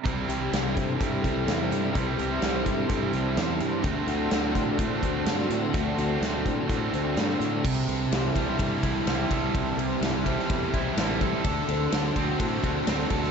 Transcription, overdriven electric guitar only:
\new Staff \with { instrumentName = "Overdriven electric guitar" } { \clef bass \time 4/4 \key c \lydian \tempo 4 = 126 <c e g c' e'>2 <c e g c' e'>2 | <c e g c' e'>2 <c e g c' e'>2 | <d a c' fis'>2 <d a c' fis'>2 | <d a c' fis'>2 <d a c' fis'>2 |
c4 e8 g8 e8 e'8 g8 a'8 | c4 e8 g8 e8 e'8 g8 a'8 | d4 d8 c'8 d8 fis'8 c'8 a'8 | }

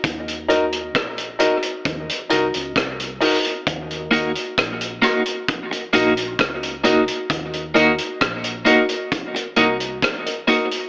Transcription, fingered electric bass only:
\new Staff \with { instrumentName = "Fingered electric bass" } { \clef bass \time 4/4 \key ees \dorian \tempo 4 = 66 ees,4 bes,,8 r8 ees,16 r16 c,16 des,16 c,8 r8 | ees,8 ees,16 r16 bes,,8 r4 bes,,8 des,8 des,16 r16 | ees,8 ees,16 r16 bes,,8 r4 c,8 r4 | }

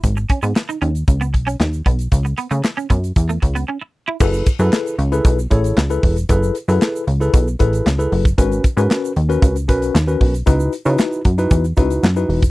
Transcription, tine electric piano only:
\new Staff \with { instrumentName = "Tine electric piano" } { \time 4/4 \key fis \dorian \tempo 4 = 115 r1 | r1 | <e' gis' a' b'>8 r16 <e' gis' a' b'>8. r16 <e' gis' a' b'>8 r16 <e' gis' a' cis''>8 r16 <e' gis' a' b'>8 r16 | <e' gis' a' b'>8 r16 <e' gis' a' b'>8. r16 <e' gis' a' b'>8 r16 <e' gis' a' b'>8 r16 <e' gis' a' b'>8 r16 |
<cis' fis' ais' b'>8 r16 <cis' fis' ais' b'>8. r16 <cis' fis' ais' b'>8 r16 <cis' fis' ais' b'>8 r16 <cis' fis' ais' b'>8 r16 | <dis' e' fis' b'>8 r16 <dis' e' fis' b'>8. r16 <dis' e' fis' b'>8 r16 <dis' e' fis' b'>8 r16 <dis' e' fis' b'>8 r16 | }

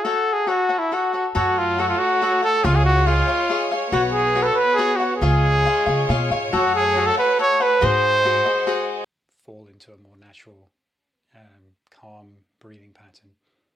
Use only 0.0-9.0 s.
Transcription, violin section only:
\new Staff \with { instrumentName = "Violin section" } { \time 3/4 \key fis \minor \tempo 4 = 139 << { r2. | cis''2.~ | cis''2.~ | cis''2. |
cis''2.~ | cis''2. | bis'2. | } \\ { r2. | <a fis'>2. | <gis eis'>2. | <b fis'>2. |
<gis eis'>2. | <a fis'>2. | <gis fis'>2. | } >> }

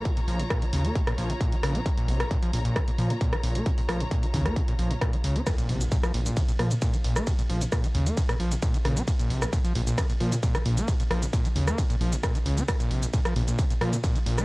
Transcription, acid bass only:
\new Staff \with { instrumentName = "Acid bass" } { \clef bass \time 4/4 \key bes \minor \tempo 4 = 133 bes,16 bes,16 f16 bes,16 bes,16 f16 des16 bes16 bes,16 bes,16 f16 bes,16 bes,16 f16 des16 des'16 | bes,16 bes,16 c16 bes,16 bes,16 f16 bes,16 bes,16 des16 bes,16 f16 bes,16 bes,16 f16 bes,16 bes16 | bes,16 bes,16 f16 bes,16 bes,16 f16 des16 bes16 bes,16 bes,16 f16 bes,16 bes,16 f16 des16 des'16 | bes,16 bes,16 c16 bes,16 bes,16 f16 bes,16 bes,16 des16 bes,16 f16 bes,16 bes,16 f16 bes,16 bes16 |
bes,16 bes,16 f16 bes,16 bes,16 f16 des16 bes16 bes,16 bes,16 f16 bes,16 bes,16 f16 des16 des'16 | bes,16 bes,16 c16 bes,16 bes,16 f16 bes,16 bes,16 des16 bes,16 f16 bes,16 bes,16 f16 bes,16 bes16 | bes,16 bes,16 f16 bes,16 bes,16 f16 des16 bes16 bes,16 bes,16 f16 bes,16 bes,16 f16 des16 des'16 | bes,16 bes,16 c16 bes,16 bes,16 f16 bes,16 bes,16 des16 bes,16 f16 bes,16 bes,16 f16 bes,16 bes16 | }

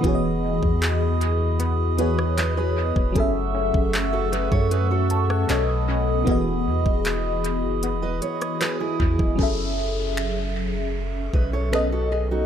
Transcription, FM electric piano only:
\new Staff \with { instrumentName = "FM electric piano" } { \time 4/4 \key fis \dorian \tempo 4 = 77 << { r1 | r2 r16 cis'''16 a''16 fis''8 r8. | r1 | r1 | } \\ { <e b fis' gis' cis'' dis''>2~ <e b fis' gis' cis'' dis''>8 <e b fis' gis' cis''>4. | <fis cis' gis' a' e''>2. <b, b cis' a' dis''>4 | <e b fis' gis' dis''>1 | <fis cis' gis' a' e''>2. <b, b cis' a' dis''>4 | } >> }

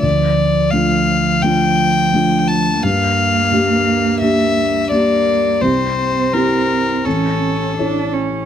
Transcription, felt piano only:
\new Staff \with { instrumentName = "Felt piano" } { \time 4/4 \key d \minor \tempo 4 = 86 d,4 <a d' f'>4 <a d' f'>4 <a d' f'>4 | g,4 <bes d' g'>4 <bes d' g'>4 <bes d' g'>4 | c,4 <c' e' g'>4 a,,4 <e' a' cis''>4 | }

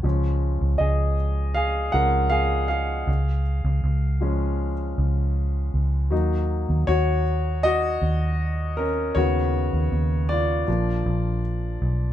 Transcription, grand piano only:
<<
  \new Staff \with { instrumentName = "Grand piano" } { \time 4/4 \key des \mixolydian \tempo 4 = 79 r4 <aes' ees''>4 <aes' f''>8 <bes' ges''>8 <aes' f''>8 <aes' f''>8~ | <aes' f''>8 r2. r8 | r4 <ges' des''>4 <ges' ees''>4. <des' bes'>8 | <fis' cis''>4. <f' d''>4. r4 | }
  \new Staff \with { instrumentName = "Grand piano" } { \clef bass \time 4/4 \key des \mixolydian <f aes des'>4. r4 <f aes des'>8 r4 | r4. <f aes des'>8 r2 | <ges bes ees'>4. r2 r8 | <cis dis b>2 <f bes d'>2 | }
>>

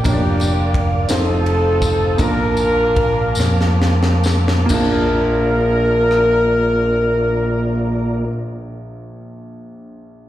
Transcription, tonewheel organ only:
\new Staff \with { instrumentName = "Tonewheel organ" } { \time 6/8 \key bes \major \tempo 4. = 43 << { <bes' d'' d'''>4. <c'' ees'''>4. | <bes' d'''>2. | <bes f' bes' d''>2.~ | <bes f' bes' d''>2. | } \\ { f''4. a''4.~ | a''2. | r2. | r2. | } >> }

